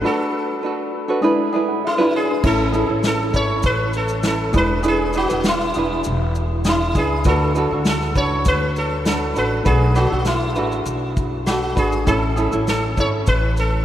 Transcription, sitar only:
0.06 A4
1.87 E4
2.16 G#4
2.47 A4
3.07 A4
3.36 C#5
3.66 B4
3.97 A4
4.27 A4
4.57 B4
4.88 G#4
5.17 F#4
5.48 E4
6.69 E4
6.98 G#4
7.28 A4
7.89 A4
8.17 C#5
8.48 B4
8.78 A4
9.08 A4
9.38 B4
9.67 G#4
9.96 F#4
10.27 E4
11.46 F#4
11.78 G#4
12.08 A4
12.69 A4
13.00 C#5
13.28 B4
13.60 A4

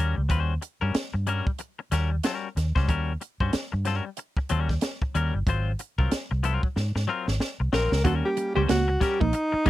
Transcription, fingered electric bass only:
Already playing: D#2
0.18 C#2
0.30 D#2
0.82 G2
0.95 muted fingered electric bass stroke
1.14 G2
1.92 D#2
2.57 D#2
2.76 C#2
2.89 D#2
3.41 G2
3.54 muted fingered electric bass stroke
3.73 G2
4.51 D#2
5.15 D#2
5.34 G1
5.47 G#1
5.99 C2
6.31 C2
6.76 G#2
6.95 G#2
7.28 G#1
7.60 C2
7.73 A#1
7.92 C#2
8.05 D#2
8.56 C#2
8.70 C#2
9.22 A#1
9.53 muted fingered electric bass stroke

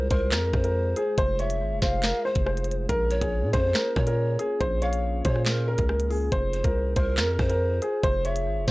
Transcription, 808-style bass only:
0.11 C2
0.32 F2
0.54 F2
1.18 F1
1.61 G#1
1.71 F1
1.82 F1
2.36 F1
2.89 A#1
3.21 A#1
3.43 A#2
3.54 F2
3.96 A#2
4.61 A#1
5.25 A#2
5.79 C#2
6.32 F1
6.64 C2
6.96 C2
7.18 F2
7.39 F2
8.03 F1
8.46 G#1
8.57 F1

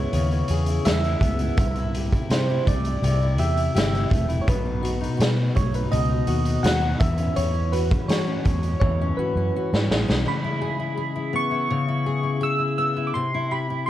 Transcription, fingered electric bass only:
0.13 D#2
0.49 E2
0.86 E2
1.21 C#2
1.58 C2
2.30 C3
2.67 C2
3.02 C2
3.39 E2
3.76 G1
4.11 E1
4.48 B1
5.19 B2
5.57 B1
5.92 C#2
6.27 D#2
6.64 D#2
7.01 E2
7.37 E2
8.08 E3
8.46 E2
8.81 E2
9.18 muted fingered electric bass stroke
9.36 F#2
9.73 G#2
9.90 A1
10.09 B1

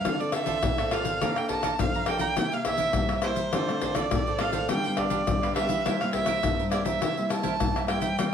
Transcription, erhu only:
Already playing: F5
0.20 D5
0.33 E5
0.93 F5
1.37 G5
1.50 A5
1.80 F5
2.07 G5
2.53 F5
2.66 E5
3.23 C5
3.95 D5
4.40 F5
4.70 G5
4.98 D5
5.55 E5
6.00 F5
6.13 E5
6.72 D5
6.87 E5
7.32 A5
7.89 G5

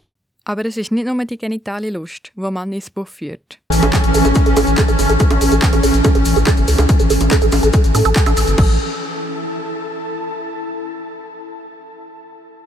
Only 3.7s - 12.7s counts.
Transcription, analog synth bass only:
3.72 A1
3.83 A1
4.04 A1
4.14 A1
4.25 A1
4.46 A1
4.57 A1
4.67 A1
4.88 A1
4.99 G1
5.09 A1
5.31 A1
5.41 A1
5.52 A1
5.73 A1
5.83 A1
5.94 A1
6.15 A1
6.26 A1
6.36 A1
6.57 G1
6.68 C#2
6.78 C#2
7.00 A1
7.10 A1
7.21 A1
7.42 A1
7.52 A1
7.63 A1
7.84 A1
7.95 A2
8.05 A1
8.26 A1
8.37 A1
8.47 G1
8.58 A1

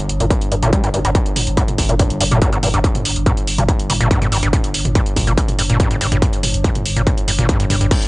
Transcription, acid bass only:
0.20 A#2
0.31 G2
0.52 G2
0.63 A#2
0.73 G3
0.84 G2
0.94 G2
1.05 G2
1.15 G2
1.57 G2
1.89 A#2
2.00 G2
2.21 G2
2.32 A#2
2.42 G2
2.53 G2
2.63 G2
2.74 G2
2.84 G2
3.26 G2
3.58 A#2
3.69 G2
3.90 G2
4.01 A#2
4.11 G2
4.22 G2
4.32 G2
4.43 G2
4.53 G2
4.95 G2
5.27 A#2
5.38 G2
5.59 G2
5.70 A#2
5.80 G2
5.91 G2
6.01 G2
6.12 G2
6.22 G2
6.64 G2
6.96 A#2
7.07 G2
7.28 G2
7.39 A#2
7.49 G2
7.60 G2
7.70 G2
7.81 G2
7.91 G2

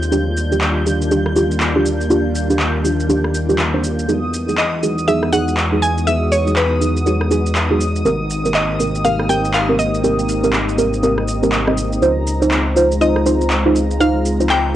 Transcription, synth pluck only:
4.58 D#5
5.08 E5
5.33 F#5
5.82 G#5
6.07 E5
6.32 C#5
6.57 B4
8.55 D#5
9.05 F5
9.29 G5
9.54 F5
9.79 D#5
13.01 D#5
14.01 F5
14.50 G5

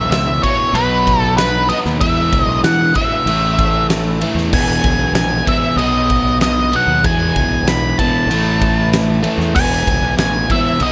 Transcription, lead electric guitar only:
0.11 E5
0.43 C#5
0.74 B4
1.19 A4
1.38 B4
1.69 D#5
2.01 E5
2.43 D#5
2.64 F#5
2.96 E5
4.54 G#5
5.15 G#5
5.48 E5
5.78 D#5
6.42 D#5
6.76 F#5
7.06 G#5
7.69 B5
7.99 A5
9.56 G#5
10.20 G#5
10.52 E5
10.83 D#5

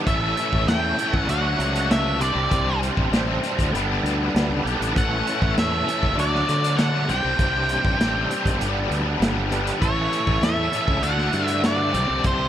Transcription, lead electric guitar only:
0.07 E5
0.69 G5
1.14 F#5
1.30 F#5
1.92 E5
2.22 D5
4.98 F#5
5.59 E5
6.20 D5
6.77 F#5
7.10 G5
9.82 C#5
10.44 E5
11.04 F#5
11.47 E5
11.66 D5
12.26 C5

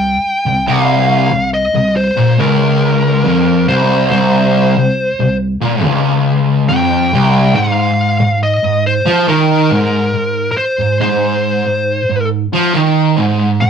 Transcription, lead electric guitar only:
Already playing: G5
0.68 F5
1.54 D#5
1.96 C5
2.40 A#4
3.68 C5
4.11 C5
6.69 G5
7.56 F5
8.43 D#5
8.87 C5
9.29 A#4
10.51 A#4
10.57 C5
11.01 C5
13.61 G5

